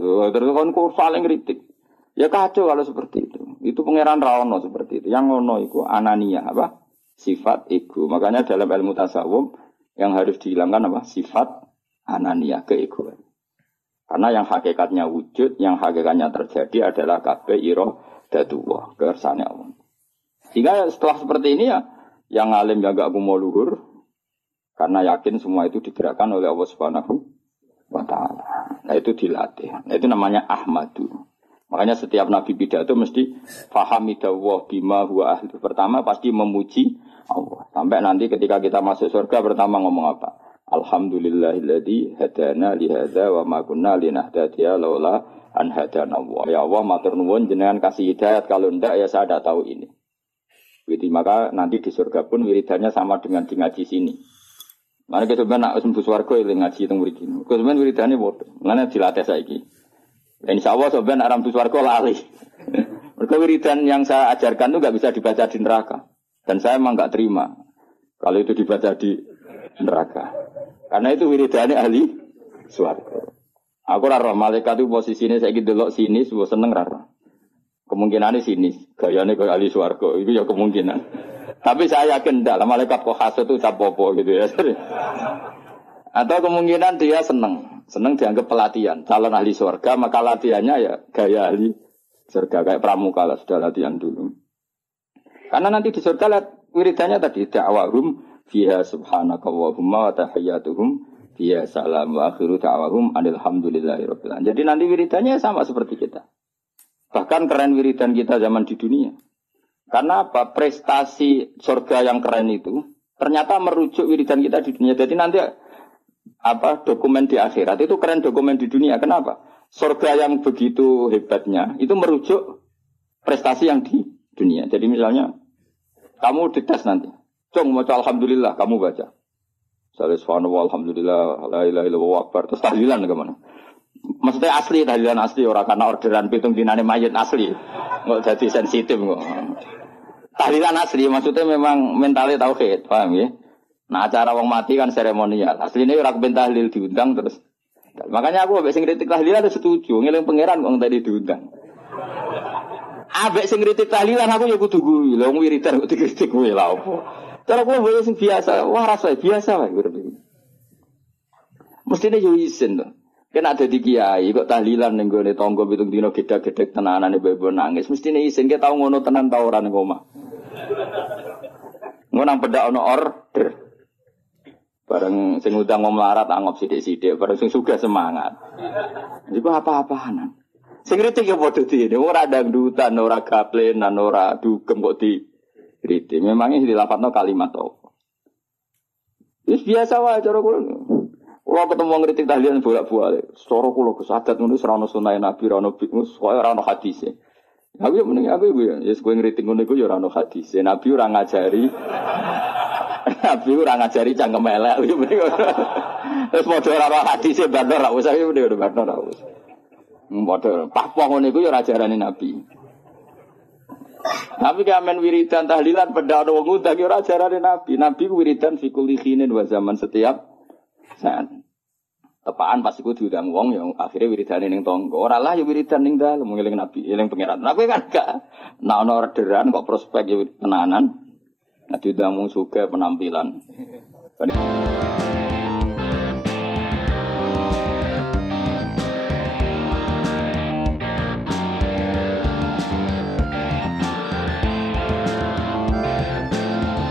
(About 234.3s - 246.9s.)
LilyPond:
<<
  \new Staff \with { instrumentName = "Harmonium" } { \time 4/4 \key f \mixolydian \tempo 4 = 95 \tuplet 3/2 { c''4 ees''8 d''8 c''8 bes'8 c''8 d''4~ } d''8 r8 | r8 ees''4 f''8 \tuplet 3/2 { ees''4 g''8 ees''8 d''8 c''8 } | \tuplet 3/2 { bes'8 bes'4~ } bes'8 r2 r8 | r8 f''4 g''8 \tuplet 3/2 { f''4 bes''8 a''8 g''8 a''8 } |
\tuplet 3/2 { g''8 f''4~ } f''8 r8 \tuplet 3/2 { g''4 a''8 g''8 f''8 a''8 } | }
  \new Staff \with { instrumentName = "Harmonium" } { \time 4/4 \key f \mixolydian <g a f'>4. r2 r8 | <g c' ees'>4. r2 r8 | <g ees' f'>4. r2 <bes f'>8 | r1 |
r8 <g a f'>4. <g a f'>8 r4. | }
  \new Staff \with { instrumentName = "Overdriven electric guitar" } { \time 4/4 \key f \mixolydian <a, f c' f' a'>8 <f c' f' a'>8 <a, f c' f' a'>8 <f c' f' a'>8. <c' f' a'>16 <f c' f' a'>8 <a, f c' f' a'>8 <f c' f' a'>16 <c' f' a'>16 | <c g c' ees' g'>8 <g c' ees' g'>8 <c g c' ees' g'>8 <g c' ees' g'>8. <c' ees' g'>16 <g c' ees' g'>8 <c g c' ees' g'>8 <g c' ees' g'>16 <c' ees' g'>16 | <ees g bes ees' g'>8 <g bes ees' g'>8 <ees g bes ees' g'>8 <g bes ees' g'>8. <bes ees' g'>16 <g bes ees' g'>8 <ees g bes ees' g'>8 <g, d g bes d' g'>16 <g bes d' g'>16 | <g, d g bes d' g'>8 <g bes d' g'>8 <g, d g bes d' g'>8 <g bes d' g'>8. <g bes d' g'>16 <g bes d' g'>8 <g, d g bes d' g'>8 <g bes d' g'>16 <g bes d' g'>16 |
<a, f a c' f'>8 <f a c' f'>8 <a, f a c' f'>8 <f a c' f'>8. <a c' f'>16 <f a c' f'>8 <a, f a c' f'>8 <f a c' f'>16 <a c' f'>16 | }
  \new Staff \with { instrumentName = "Picked electric bass" } { \clef bass \time 4/4 \key f \mixolydian a,8 r16 a,8. a,8. c,8. a,8. des,16 | c,8 g,8 r16 c,8 r16 g,8. a,,8 r16 d,16 r16 | ees,8 r16 ees,8. ees,8. bes,,8. fis,8 g,8~ | g,8 d,8 r16 g,8 r16 d,8. f,8 r16 f,16 r16 |
a,8 r16 a,8. a,8. c,8. a,8. d,16 | }
  \new DrumStaff \with { instrumentName = "Drums" } \drummode { \time 4/4 <bd tomfh>8 <bd tomfh>16 tomfh16 sn16 tomfh16 tomfh8 <bd tomfh>8 <tomfh toml>8 sn8 tomfh16 tomfh16 | <bd tomfh>8. tomfh16 <bd sn>16 tomfh16 tomfh16 toml16 <bd tomfh toml>8 <tomfh toml>8 sn8 <tomfh toml>16 tomfh16 | <bd tomfh>8 <bd tomfh>16 tomfh16 sn16 tomfh16 tomfh8 <bd tomfh>8 <tomfh toml>8 sn8 <bd tomfh>16 tomfh16 | tomfh8 <bd tomfh>16 tomfh16 sn16 tomfh16 tomfh8 <bd tomfh>8 <tomfh toml>8 sn8 tomfh16 tomfh16 |
<bd tomfh>8 <bd tomfh>16 tomfh16 sn16 tomfh16 tomfh8 <bd tomfh>8 <tomfh toml>8 sn8 tomfh16 tomfh16 | }
>>